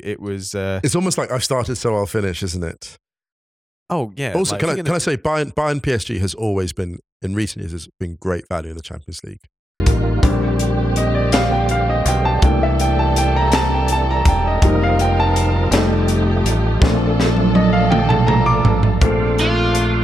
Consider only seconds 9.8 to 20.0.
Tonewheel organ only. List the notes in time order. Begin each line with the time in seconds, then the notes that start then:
Already playing: D#3 G3 A#3 F4
10.23 D3 G3 C4 G4
12.44 E3 D4 A4
14.61 F3 C4 D#4 A#4
15.71 A3 D#4 G4
16.82 A3 D4 A4
19.01 A3 C5 D5 F5